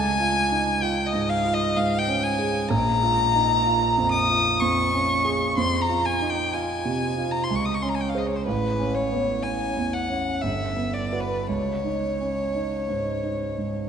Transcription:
Already playing: grand piano C#2, violin G#5
0.20 grand piano F4
0.51 grand piano D#4
0.82 grand piano F4, violin G5
1.07 violin D#5
1.13 grand piano G#2
1.30 violin F5
1.45 grand piano F4
1.54 violin D#5
1.76 grand piano G#2, violin F5
1.99 violin G5
2.08 grand piano C#4
2.23 violin G#5
2.39 grand piano G#4
2.69 grand piano A#1, violin A#5
3.03 grand piano F4
3.35 grand piano D#4
3.66 grand piano F4
3.98 grand piano F2
4.12 violin D#6
4.30 grand piano F4
4.60 grand piano F2, violin C#6
4.94 grand piano C#4
5.25 grand piano G#4
5.57 grand piano F2, violin C6
5.81 violin A#5
5.89 grand piano F4
6.06 violin G#5
6.21 grand piano D#4
6.30 violin G5
6.53 grand piano F4, violin G#5
6.85 grand piano C3
7.18 grand piano F4
7.31 violin A#5
7.44 violin C6
7.51 grand piano C#2
7.55 violin C#6
7.65 violin D#6
7.74 violin C#6
7.82 grand piano C#4, violin C6
7.89 violin A#5
7.95 violin G#5
8.01 violin G5
8.09 violin F5
8.15 grand piano G#4 C5, violin D#5
8.27 violin C#5
8.36 violin C5
8.46 grand piano A1, violin B4
8.79 grand piano C#4
8.95 violin C#5
9.12 grand piano B3
9.43 grand piano C#4, violin G#5
9.77 grand piano E2
9.93 violin F#5
10.09 grand piano C#4
10.41 grand piano G1, violin E5
10.76 grand piano B3
10.94 violin D5
11.12 grand piano F#4 B4
11.20 violin B4
11.47 grand piano C#2, violin C#5
11.84 grand piano D#4
12.21 grand piano C#4
12.55 grand piano D#4
12.89 grand piano G#2
13.24 grand piano D#4
13.58 grand piano G#2

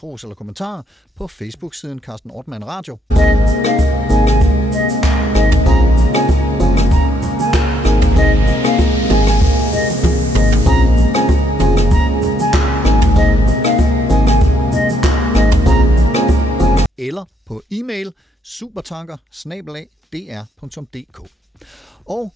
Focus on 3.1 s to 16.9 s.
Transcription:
Already playing: sub bass G#1, analog synth pad C3 G#3 A#3
3.16 fm electric piano A#3 C4 D#4 G#4, flute D#5, kick, shaker
3.47 shaker
3.64 fm electric piano A#3 C4 D#4 G#4, flute F5, cross-stick, shaker
3.79 kick, shaker
4.10 sub bass G#1, fm electric piano A#3 C4 D#4 G#4, flute G#5, shaker
4.27 flute G#5, cross-stick, shaker
4.41 kick, shaker
4.72 flute D#5, shaker
4.90 shaker
5.03 kick, cross-stick, clap, shaker
5.35 sub bass G#1, fm electric piano A#3 C4 D#4 G#4, flute D#5, cross-stick, shaker
5.52 kick, mid tom, shaker
5.66 sub bass A#1, analog synth pad C#3 A#3, fm electric piano C4 C#4 F4 G#4, flute A#5, kick, riser, low conga, shaker
5.97 low bongo, shaker
6.14 fm electric piano C4 C#4 F4 G#4, flute G#5, cross-stick, shaker
6.29 kick, high bongo, shaker
6.60 sub bass F1, fm electric piano C4 C#4 F4 G#4, flute G#5, high bongo, low bongo, shaker
6.77 cross-stick, low bongo, shaker
6.91 flute A#5, kick, low conga, shaker
7.22 low conga, shaker
7.40 flute G#5, low bongo, shaker
7.53 kick, cross-stick, clap, high bongo, shaker
7.85 sub bass G#1, analog synth pad C3 G#3, fm electric piano A#3 C4 D#4 G#4, flute G#5, cross-stick, shaker
8.02 kick, mid tom, shaker
8.16 fm electric piano A#3 C4 D#4 G#4, flute D#5, kick, low conga, shaker
8.47 low bongo, shaker
8.64 fm electric piano A#3 C4 D#4 G#4, flute F5, cross-stick, shaker
8.79 kick, high bongo, shaker
9.10 sub bass G#1, fm electric piano A#3 C4 D#4 G#4, flute G#5, mid tom, high bongo, low bongo, shaker
9.27 flute G#5, cross-stick, low bongo, shaker
9.41 kick, low conga, shaker
9.72 flute D#5, low conga, shaker
9.90 low bongo, shaker
10.04 kick, high tom, high bongo
10.35 sub bass G#1, fm electric piano A#3 C4 D#4 G#4, flute D#5, mid tom
10.52 floor tom
10.66 sub bass A#1, analog synth pad C#3 G#3 A#3, fm electric piano C4 C#4 F4 G#4, flute A#5, kick, low conga, shaker
10.97 low bongo, shaker
11.14 fm electric piano C4 C#4 F4 G#4, flute G#5, cross-stick, shaker
11.29 kick, high bongo, shaker
11.60 sub bass F1, fm electric piano C4 C#4 F4 G#4, flute G#5, mid tom, low bongo, shaker
11.77 cross-stick, low bongo, shaker
11.91 flute A#5, kick, low conga, shaker
12.22 low conga, shaker
12.40 flute G#5, low bongo, shaker
12.53 kick, cross-stick, clap, high bongo, shaker
12.85 sub bass G#1, analog synth pad C3, fm electric piano A#3 C4 D#4 G#4, flute G#5, cross-stick, shaker
13.02 kick, mid tom, shaker
13.16 fm electric piano A#3 C4 D#4 G#4, flute D#5, kick, low conga, shaker
13.47 low bongo, shaker
13.64 fm electric piano A#3 C4 D#4 G#4, flute F5, cross-stick, shaker
13.79 kick, high bongo, shaker
14.10 sub bass G#1, fm electric piano A#3 C4 D#4 G#4, flute G#5, low bongo, shaker
14.27 flute G#5, cross-stick, low bongo, shaker
14.41 kick, low conga, shaker
14.72 flute D#5, low conga, shaker
14.90 low bongo, shaker
15.03 kick, cross-stick, clap, high bongo, shaker
15.35 sub bass G#1, fm electric piano A#3 C4 D#4 G#4, flute D#5, cross-stick, shaker
15.52 kick, mid tom, shaker
15.66 sub bass A#1, analog synth pad C#3, fm electric piano C4 C#4 F4 G#4, flute A#5, kick, low conga, shaker
15.97 low bongo, shaker
16.14 fm electric piano C4 C#4 F4 G#4, flute G#5, cross-stick, shaker
16.29 kick, high bongo, shaker
16.60 sub bass F1, fm electric piano C4 C#4 F4 G#4, flute G#5, low bongo, shaker
16.77 cross-stick, low bongo, shaker

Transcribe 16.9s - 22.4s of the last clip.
eller på e-mail supertanker og